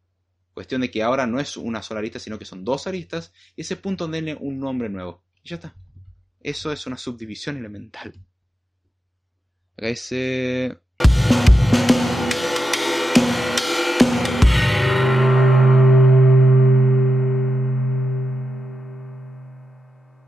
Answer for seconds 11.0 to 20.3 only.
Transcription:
11.04 kick, ride
11.30 snare
11.46 kick, ride
11.73 snare
11.89 snare, ride
12.31 ride
12.56 ride
12.73 ride
13.15 snare, ride
13.57 ride
14.00 snare, ride
14.25 ride
14.42 C3 A3 G4, kick, crash

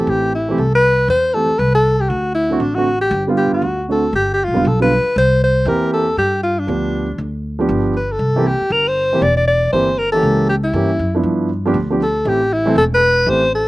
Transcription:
Already playing: E3 A3 C4 A4
0.00 G4
0.07 A1 G4
0.35 E4
0.49 E3 A3 C4 G4
0.58 C2 A4
0.75 B4
1.08 E2 C5
1.34 E3 A3 C4 G4 A4
1.50 muted upright bass stroke
1.59 C2 B4
1.74 A4
2.00 G4
2.09 D2 F#4
2.34 E4
2.50 D3 A3 C4 F#4
2.60 A1 D4
2.75 D3 A3 C4 F#4
3.01 G4
3.11 G1
3.27 D3 G3 B3 F4
3.37 G4
3.52 F#4, muted upright bass stroke
3.62 D2
3.89 D3 A3 C4 F#4 A4
4.13 G1 G4
4.33 G4
4.44 B1 F4
4.53 F1 D3 G3 B3 F4
4.65 B1 A4
4.80 D3 G3 B3 F4 B4
5.04 muted upright bass stroke
5.16 C2 C5
5.43 C5
5.65 E2 E3 A#3 C4 G4 A#4
5.93 A4
6.17 G2 G4
6.43 F4
6.59 D4
6.67 D2 F3 B3 D4 G4
7.18 D2
7.59 F3 B3 D4 G4
7.69 G1
7.97 B4
8.12 A4
8.19 C2
8.36 E3 A#3 C4 G4
8.46 G4
8.61 muted upright bass stroke
8.70 G1 A#4
8.88 C5
9.13 E3 A#3 C4 G4
9.21 E1 D5
9.37 D5
9.48 D5
9.72 G1 E3 A#3 C4 G4 C5
9.98 A#4
10.12 E3 A#3 C#4 G4 A4
10.23 C#2
10.49 G4
10.64 E4
10.73 G2 E3 A#3 C#4 G4
10.99 F#2
11.15 F3 B3 D4 E4
11.23 G2
11.65 F3 B3 D4 G4
11.74 D2
11.90 F3 B3 D4 G4
12.03 A4
12.25 A1 E3 A3 C4 G4
12.53 E4
12.66 E3 A3 C4 A4
12.76 E1 A4
12.94 B4
13.26 A1 E3 A3 C4 G4 C5
13.54 A4

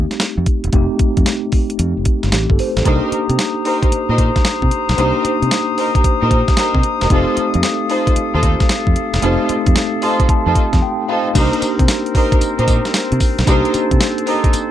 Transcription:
Already playing: A3 C4 D#4 G4
0.11 snare, closed hi-hat
0.20 snare, closed hi-hat
0.38 F2
0.46 kick, closed hi-hat
0.64 E1, closed hi-hat
0.73 F1 A3 C4 D#4 G4, kick, closed hi-hat
0.99 muted fingered electric bass stroke, kick, closed hi-hat
1.17 F2, kick, closed hi-hat
1.26 snare, closed hi-hat
1.52 kick, open hi-hat
1.70 closed hi-hat
1.79 F2, closed hi-hat
1.97 F1
2.05 kick, closed hi-hat
2.23 G1, snare, closed hi-hat
2.32 A1 G4, snare, closed hi-hat
2.50 G1 A4, kick
2.59 C5, open hi-hat
2.77 A1 A4, snare, closed hi-hat
2.85 C2 A#3 D4 D#4 G4 A#4 C5 A#5 D#6, kick, closed hi-hat
3.12 muted fingered electric bass stroke, closed hi-hat
3.29 C3, closed hi-hat
3.39 snare, closed hi-hat
3.65 D#4 G4 A#4 C5, open hi-hat
3.83 kick, closed hi-hat
3.92 muted fingered electric bass stroke, closed hi-hat
4.09 A#2 D#4 G4 A#4 C5
4.18 kick, closed hi-hat
4.36 kick, snare, closed hi-hat
4.45 snare, closed hi-hat
4.62 C3, kick
4.71 closed hi-hat
4.89 B1, snare, closed hi-hat
4.97 C2 A#3 D4 D#4 G4 A#4 C5, closed hi-hat
5.25 muted fingered electric bass stroke, closed hi-hat
5.42 C3, closed hi-hat
5.51 snare, closed hi-hat
5.78 D#4 G4 A#4 C5, open hi-hat
5.95 kick, closed hi-hat
6.04 muted fingered electric bass stroke, kick, closed hi-hat
6.21 A#2 D#4 G4 A#4 C5
6.31 kick, closed hi-hat
6.48 kick, snare, closed hi-hat
6.57 D#4 G4 A#4 C5, snare, closed hi-hat
6.75 C3, kick
6.83 closed hi-hat
7.01 E1 D#4 G4 A#4 C5, snare, closed hi-hat
7.10 F1 A3 C4 D#4 F4 G4 A4 C5 F5, kick, closed hi-hat
7.37 muted fingered electric bass stroke, closed hi-hat
7.54 F2, closed hi-hat
7.63 snare, closed hi-hat
7.89 D#4 F4 A4 C5, open hi-hat
8.07 kick, closed hi-hat
8.16 muted fingered electric bass stroke, closed hi-hat
8.34 D#2 D#4 F4 A4 C5
8.43 kick, closed hi-hat
8.60 kick, snare, closed hi-hat
8.69 snare, closed hi-hat
8.87 F2, kick
8.96 closed hi-hat
9.13 E1, snare, closed hi-hat
9.22 F1 A3 C4 D#4 F4 G4 A4 C5, closed hi-hat
9.49 muted fingered electric bass stroke, closed hi-hat
9.66 F2, kick, closed hi-hat
9.76 snare, closed hi-hat
10.02 D#4 F4 A4 C5 C6, open hi-hat
10.20 kick, closed hi-hat
10.29 A5, kick, closed hi-hat
10.46 F2 D#4 F4 A4 C5
10.55 kick, closed hi-hat
10.73 F2, kick, snare, closed hi-hat
10.82 G5
11.08 D#4 F4 A4 C5 F5
11.34 C2 A#3 C4 D4 D#4 G4 A#4 C5, kick, closed hi-hat, crash, tambourine
11.53 closed hi-hat
11.62 muted fingered electric bass stroke, closed hi-hat, tambourine
11.79 C3, kick, closed hi-hat
11.88 snare, closed hi-hat, tambourine
12.06 closed hi-hat
12.14 D#4 G4 A#4 C5, kick, open hi-hat
12.32 kick, closed hi-hat
12.41 muted fingered electric bass stroke, closed hi-hat, tambourine
12.58 A#2 D#4 G4 A#4 C5, closed hi-hat
12.68 kick, closed hi-hat, tambourine
12.85 snare, closed hi-hat
12.94 snare, closed hi-hat, tambourine
13.12 C3, closed hi-hat
13.20 kick, open hi-hat, tambourine
13.38 B1, snare, closed hi-hat
13.46 C2 A#3 D4 D#4 G4 A4 A#4 C5, kick, closed hi-hat, tambourine
13.65 closed hi-hat
13.74 muted fingered electric bass stroke, closed hi-hat, tambourine
13.91 C3, kick, closed hi-hat
14.00 snare, closed hi-hat, tambourine
14.18 closed hi-hat
14.26 D#4 G4 A#4 C5, open hi-hat
14.44 kick, closed hi-hat
14.53 muted fingered electric bass stroke, closed hi-hat, tambourine

